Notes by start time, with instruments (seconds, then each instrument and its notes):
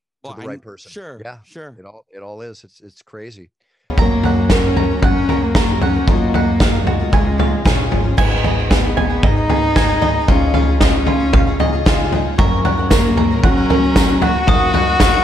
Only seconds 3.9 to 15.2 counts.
3.98 upright bass F#2, steel-string acoustic guitar F#2 F#3 A#3 C#4, twelve-string acoustic guitar F#3 C#4 F#4 A#4, cello A#3, five-string banjo A#5, kick, floor tom
4.02 steel-string acoustic guitar A#4
4.24 twelve-string acoustic guitar F#3 C#4 F#4 A#4, steel-string acoustic guitar C#4, five-string banjo F#5, floor tom
4.50 twelve-string acoustic guitar F#3 C#4 F#4 A#4, steel-string acoustic guitar A#3, cello C#4, five-string banjo A#4, kick, snare, floor tom
4.64 twelve-string acoustic guitar C#4 F#4 A#4
4.77 steel-string acoustic guitar F#3 C#4, five-string banjo A#5, floor tom
4.91 twelve-string acoustic guitar C#4 F#4 A#4
5.02 upright bass F#2, cello C#4, steel-string acoustic guitar A#4, five-string banjo F#5, kick, floor tom
5.17 twelve-string acoustic guitar C#4 F#4 A#4
5.29 steel-string acoustic guitar C#3 A#3, twelve-string acoustic guitar F#3 C#4 F#4 A#4, five-string banjo A#4, floor tom
5.42 cello A#3
5.55 twelve-string acoustic guitar F#3 C#4 F#4 A#4, steel-string acoustic guitar A#4, five-string banjo A#5, kick, snare, floor tom
5.82 twelve-string acoustic guitar F#3 C#4 F#4 A#4, steel-string acoustic guitar A#3, cello C#4, five-string banjo F#5, floor tom
5.95 twelve-string acoustic guitar C#4 F#4 A#4
6.07 upright bass F#2, steel-string acoustic guitar F#2 F#3 A#3 F4, twelve-string acoustic guitar F#3 D#4 F4 A#4, cello A#3, kick, floor tom
6.12 steel-string acoustic guitar F#4
6.34 twelve-string acoustic guitar F#3 D#4 F4 A#4, five-string banjo F#5, floor tom
6.60 steel-string acoustic guitar A#2, twelve-string acoustic guitar F#3 D#4 F4 A#4, five-string banjo F5, kick, snare, floor tom
6.72 twelve-string acoustic guitar D#4 F4 A#4
6.80 cello F#3
6.87 steel-string acoustic guitar B2, cello G#3, five-string banjo F#4, floor tom
6.99 twelve-string acoustic guitar D#4 F4 A#4
7.12 upright bass C#2, twelve-string acoustic guitar C#3 G#3 C#4 F4 G#4, steel-string acoustic guitar C#3, five-string banjo G#5, kick, floor tom
7.25 twelve-string acoustic guitar C#4 F4 G#4
7.38 twelve-string acoustic guitar G#3 C#4 F4 G#4, steel-string acoustic guitar F4, five-string banjo F5, floor tom
7.65 upright bass A#1, twelve-string acoustic guitar C#3 G#3 C#4 F4 G#4, steel-string acoustic guitar C#4, five-string banjo G#4, kick, snare, floor tom
7.91 upright bass G#1, steel-string acoustic guitar F3 F4, twelve-string acoustic guitar G#3 C#4 F4 G#4, floor tom
8.04 twelve-string acoustic guitar C#4 F4 G#4
8.17 upright bass G#1, upright piano G#1 G#2 G#3 B3 D#4 B4, twelve-string acoustic guitar G#2 D#3 G#3 B3 D#4 G#4, five-string banjo G#5, kick, floor tom, crash
8.44 twelve-string acoustic guitar G#3 B3 D#4 G#4, five-string banjo D#5, floor tom
8.58 twelve-string acoustic guitar G#3 B3 D#4 G#4
8.70 twelve-string acoustic guitar G#2 D#3 G#3 B3 D#4 G#4, cello B3, five-string banjo G#4, kick, snare, floor tom
8.84 twelve-string acoustic guitar G#3 B3 D#4 G#4
8.97 five-string banjo G#5, floor tom
9.09 twelve-string acoustic guitar G#3 B3 D#4 G#4
9.23 upright bass G#2, cello D#4, five-string banjo D#5, kick, floor tom
9.36 twelve-string acoustic guitar G#3 B3 D#4 G#4
9.49 twelve-string acoustic guitar G#3 B3 D#4 G#4, five-string banjo G#4, floor tom
9.62 twelve-string acoustic guitar G#3 B3 D#4 G#4
9.76 twelve-string acoustic guitar G#2 D#3 G#3 B3 D#4 G#4, five-string banjo G#5, kick, snare, floor tom
9.89 twelve-string acoustic guitar G#3 B3 D#4 G#4
10.02 twelve-string acoustic guitar G#3 B3 D#4 G#4, five-string banjo D#5, floor tom
10.28 upright bass C#2, upright piano C#2 C#3 F3 C#4 D#4 G#4, twelve-string acoustic guitar C#3 G#3 D#4 F4 G#4, cello C#4, five-string banjo F4, kick, floor tom
10.54 twelve-string acoustic guitar G#3 D#4 F4 G#4, five-string banjo F5, floor tom
10.68 twelve-string acoustic guitar D#4 F4 G#4
10.81 twelve-string acoustic guitar C#3 G#3 D#4 F4 G#4, cello C#4, five-string banjo D#5, kick, snare, floor tom
10.94 twelve-string acoustic guitar D#4 F4 G#4
11.06 five-string banjo F4, floor tom
11.20 twelve-string acoustic guitar D#4 F4 G#4
11.33 upright bass C#3, five-string banjo F5, kick, floor tom
11.47 twelve-string acoustic guitar D#4 F4 G#4
11.59 twelve-string acoustic guitar G#3 D#4 F4 G#4, five-string banjo D#5, floor tom
11.73 twelve-string acoustic guitar D#4 F4 G#4
11.85 twelve-string acoustic guitar C#3 G#3 D#4 F4 G#4, five-string banjo F4, kick, snare, floor tom
12.12 twelve-string acoustic guitar G#3 D#4 F4 G#4, floor tom
12.38 upright piano F#1 F#2 F#3 A#3 C#4 A#4, upright bass F#2, string section C#3 F#3 A#3 A#4, twelve-string acoustic guitar F#3 C#4 F#4 A#4, five-string banjo A#5, glockenspiel C#6, kick, floor tom
12.65 twelve-string acoustic guitar F#3 C#4 F#4 A#4, five-string banjo F#5, floor tom
12.77 twelve-string acoustic guitar C#4 F#4 A#4
12.90 twelve-string acoustic guitar F#3 C#4 F#4 A#4, cello A#3, five-string banjo A#4, kick, snare, floor tom, tambourine
13.05 twelve-string acoustic guitar C#4 F#4 A#4
13.17 five-string banjo A#5, floor tom
13.31 twelve-string acoustic guitar C#4 F#4 A#4
13.43 upright bass F#3, cello C#4, five-string banjo F#5, kick, floor tom
13.58 twelve-string acoustic guitar C#4 F#4 A#4
13.70 twelve-string acoustic guitar F#3 C#4 F#4 A#4, five-string banjo A#4, floor tom
13.83 twelve-string acoustic guitar C#4 F#4 A#4
13.96 twelve-string acoustic guitar F#3 C#4 F#4 A#4, five-string banjo A#5, kick, snare, floor tom, tambourine
14.09 twelve-string acoustic guitar C#4 F#4 A#4
14.22 twelve-string acoustic guitar F#3 C#4 F#4 A#4, cello F#4, five-string banjo F#5, floor tom
14.47 upright piano F#1 F#2 F#3 D#4 A#4 F5, upright bass F#2, string section D#3 F#3 F#4, twelve-string acoustic guitar F#3 D#4 F4 A#4, glockenspiel D#6, kick, floor tom
14.74 twelve-string acoustic guitar F#3 D#4 F4 A#4, five-string banjo F#5, floor tom
14.88 twelve-string acoustic guitar D#4 F4 A#4
15.00 twelve-string acoustic guitar F#3 D#4 F4 A#4, five-string banjo F5, kick, snare, floor tom, tambourine
15.14 twelve-string acoustic guitar D#4 F4 A#4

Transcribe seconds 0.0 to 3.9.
well, to the right person. Sure. Yeah. Sure. It all, it all is. It's, it's crazy.